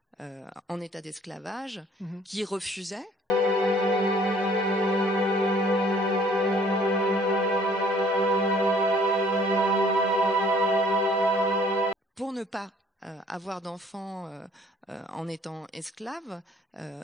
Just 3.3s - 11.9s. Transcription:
Already playing: G3 G4 A4 B4 F#5 B5
6.39 E5
6.66 B5

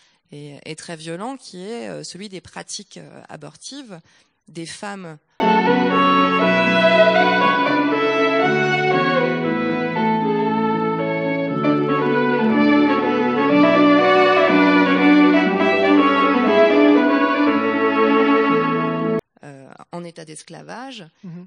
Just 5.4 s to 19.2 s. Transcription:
5.41 F#2 A3 F#4 A4
5.66 C#3 B3 B4
5.91 C#4 F#4 A4 C#5
6.17 C#4
6.41 B1 E4 B4 E5
6.67 F#2
6.91 F#4 A4
7.16 D4 F#4 F#5
7.41 C#2 C#4 C#5
7.65 C#3 D4 D5
7.90 E4 A4 E5
8.17 C#4
8.42 D2 F#4 F#5
8.68 F#4 A4
8.93 E2 C#4 C#5
9.18 B3 E4 G#4 B4
9.43 A2 B3 E4 B4
9.70 E3
9.95 A3 E4 F#4 A4
10.21 C#4 G#4
10.47 A2 A4
10.73 E3
10.98 E4 A4 C#5
11.25 C#4
11.50 D2 A4
11.63 D4 D5
11.75 F#4 A4
11.88 C#4 C#5
12.00 B3 D4 F#4 A4 B4
12.25 F#4 A4
12.39 A3 A4
12.50 A2 D4 A4 D5
12.75 F#4 A4
12.88 C#4 C#5
12.99 B3 D4 F#4 A4 B4
13.24 F#4 A4
13.37 C#4 C#5
13.49 B1 D4 D5
13.63 E4 E5
13.74 D4 F#4 B4 D5
13.99 D4 F#4 B4 F#5
14.24 F#4 B4
14.36 E4 E5
14.49 F#2 D4 B4 D5
14.73 F#4 B4
14.86 C#4 C#5
14.97 D4 F#4 B4 D5
15.22 F#4 B4
15.33 E4 E5
15.46 G2 G4
15.59 E4 E5
15.71 G4 B4
15.84 D4 D5
15.96 C#4 D4 G4 A4 B4 C#5
16.21 G4 B4
16.33 B3 B4
16.46 G#2 E4 G#4 E5
16.70 D4 E4 B4 D5
16.95 B3 D4 E4 B4
17.08 C#4 C#5
17.21 E4 B4
17.34 D4 D5
17.46 A2 C#4 A4 C#5
17.73 E4 A4
17.97 A3 E4 A4
18.23 E4
18.49 E2
18.74 E4 A4
19.00 A3 E4 A4

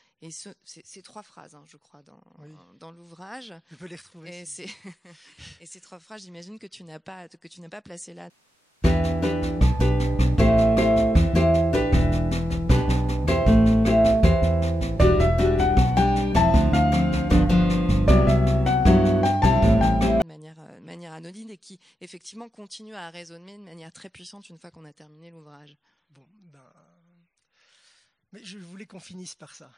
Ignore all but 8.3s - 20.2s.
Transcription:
8.84 E2 E3 D4 G4 B4, kick, cross-stick, snare
9.04 snare
9.22 D4 G4 B4, snare
9.42 kick, snare
9.61 B1 B2, kick, cross-stick, snare
9.79 B1 D4 G4 B4, snare
10.00 snare
10.19 B1, kick, cross-stick, snare
10.38 A1 A3 E4 G4 C5, kick, snare
10.57 snare
10.77 E4 G4 C5, cross-stick, snare
10.96 kick, snare
11.15 E2 E3, kick, cross-stick, snare
11.33 E2 E4 G4 C5, snare
11.54 snare
11.73 A1 D4 G4 B4, kick, snare
11.92 E1 E3, kick, cross-stick, snare
12.12 snare
12.31 snare
12.50 kick, snare
12.69 B1 B2 D4 G4 B4, kick, cross-stick, snare
12.88 B1, snare
13.08 snare
13.27 E2 E4 G4 C5, kick, cross-stick, snare
13.46 A1 A3, kick, snare
13.66 snare
13.85 E4 G4 C5, cross-stick, snare
14.04 kick, snare
14.23 E2 E3 E4 G4 C5, kick, cross-stick, snare
14.42 E2, snare
14.62 snare
14.81 A1, kick, snare
14.99 E1 E3 G3 D4 F#4 D5, kick, cross-stick, snare
15.18 E1 E5, snare
15.38 G3 D4 F#4, snare
15.58 F#5, kick, snare
15.77 B1 B2, kick, cross-stick, snare
15.96 G3 D4 G5, snare
16.16 snare
16.35 E1 F3 C4 E4 A5, kick, cross-stick, snare
16.54 D2 D3, kick, snare
16.72 D2 F5, snare
16.92 F3 C4, cross-stick, snare
17.12 kick, snare
17.30 G1 G2 F3 B3 D4, kick, cross-stick, snare
17.49 F3 B3 D4, snare
17.69 snare
17.89 G1, kick, snare
18.08 C2 C3 F#3 B3 E4 D5, kick, cross-stick, snare
18.27 C2 E5, snare
18.46 snare
18.66 F#5, kick, snare
18.85 G2 F#3 B3 E4, kick, cross-stick, snare
19.05 snare
19.23 G5, snare
19.42 B1 G3 C4 E4 A5, kick, cross-stick, snare
19.62 A1 A2, kick, snare
19.81 A1 G5, snare
20.01 G3 C4 E4, cross-stick, snare

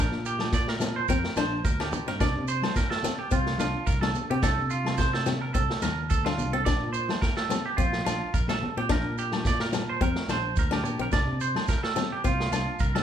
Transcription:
Already playing: A#1
0.00 D4 A#4
0.12 A#2, snare
0.26 G4, shekere
0.39 snare, high conga, low agogo
0.52 D5, kick, snare, low conga, shekere
0.68 A#4, snare
0.80 C4, snare, high conga, low conga, low agogo, shekere
0.96 C5
1.09 F2 C4 A#4, kick, snare, shekere
1.24 snare
1.36 A#1 D4 C5, snare, high conga, low agogo, shekere
1.65 D2 A#4, kick, snare, shekere
1.80 D4 G4, snare, low agogo
1.92 A#2, low conga, shekere
2.08 G2 C4 A#4, snare
2.20 C2 D4 D5, kick, snare, low agogo, shekere
2.37 C3
2.48 C5, shekere
2.62 snare, high conga, low agogo
2.75 A#4, kick, snare, low conga, shekere
2.90 A4, snare
3.03 C4, snare, low conga, low agogo, shekere
3.19 G4
3.31 C2 C4 F4, kick, shekere
3.46 snare
3.58 C2 D4 F4, snare, high conga, low agogo, shekere
3.87 C2 A#4, kick, snare, shekere
4.01 D4 A4, snare, high conga, low agogo
4.15 low conga, shekere
4.30 C3 C4 G4
4.42 C2 D4 A4, kick, snare, low agogo, shekere
4.58 C3
4.70 F4, shekere
4.85 snare, high conga, low agogo
4.98 C5, kick, snare, low conga, shekere
5.13 A4, snare
5.26 C4, snare, high conga, low conga, low agogo, shekere
5.41 A#4
5.54 C2 C4 A4, kick, shekere
5.70 snare
5.82 D#2 A3 A#4, snare, high conga, low conga, low agogo, shekere
6.10 D2 A4, kick, shekere
6.25 D4 F4, snare, high conga, low agogo
6.38 C2, low conga, shekere
6.53 C4 A4
6.65 A#1 D4 D5, kick, snare, low agogo, shekere
6.83 A#2
6.93 C5, shekere
7.09 snare, high conga, low agogo
7.22 A#4, kick, snare, low conga, shekere
7.37 A4, snare
7.50 C4, snare, high conga, low conga, low agogo, shekere
7.66 G4
7.77 A#1 C4 F4, kick, shekere
7.93 snare
8.05 A#1 D4 F4, snare, high conga, low agogo, shekere
8.34 A#1 A#4, kick, shekere
8.48 A4, muted steel-string acoustic guitar stroke, snare, high conga, low agogo
8.62 low conga
8.77 A#2 C4 G4
8.89 A#1 D4 A#4, kick, snare, low agogo, shekere
9.05 A#2
9.18 G4, shekere
9.32 snare, high conga, low agogo
9.44 D5, kick, snare, low conga, shekere
9.60 A#4, snare
9.72 muted steel-string acoustic guitar stroke, snare, high conga, low conga, low agogo, shekere
9.89 C5
10.01 F2 C4 A#4, kick, shekere
10.16 snare
10.28 A#1 D4 C5, snare, high conga, low agogo, shekere
10.56 D2 A#4, kick, shekere
10.71 D4 G4, snare, high conga, low agogo
10.83 A#2, low conga, shekere
10.99 A#1 C4 A#4
11.12 C2 D4 D5, kick, snare, low agogo, shekere
11.27 C3
11.41 C5, shekere
11.55 snare, high conga, low agogo
11.68 A#4, kick, snare, low conga, shekere
11.83 A4, snare
11.96 C4, snare, high conga, low conga, low agogo, shekere
12.12 G4
12.24 C2 C4 F4, kick, snare, shekere
12.40 snare
12.51 C2 D4 F4, snare, high conga, low agogo, shekere
12.79 C2 A#4, kick, shekere
12.95 D4 A4, snare, high conga, low agogo

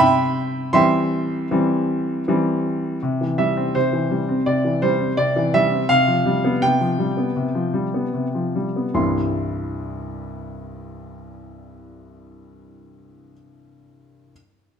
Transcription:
Already playing: C3 E5 G5 B5
0.73 E3 G3 C4 E5 G5 C6
1.51 E3 G3 C4
2.28 E3 G3 C4
3.03 C3
3.21 E3
3.38 G3 E5
3.57 C4
3.75 C3 C5
3.93 E3
4.11 G3
4.29 C4
4.46 C3 D5
4.65 E3
4.82 G3 C5
5.01 C4
5.17 C3 D5
5.36 E3
5.54 G3 E5
5.72 C4
5.89 C3 F5
6.08 F3
6.26 G3
6.45 B3
6.62 C3 G5
6.81 F3
6.99 G3
7.17 B3
7.36 C3
7.55 F3
7.74 G3
7.94 B3
8.14 C3
8.35 F3
8.55 G3
8.76 B3
8.94 C2 G2 E3 G3 C4 E4 C6

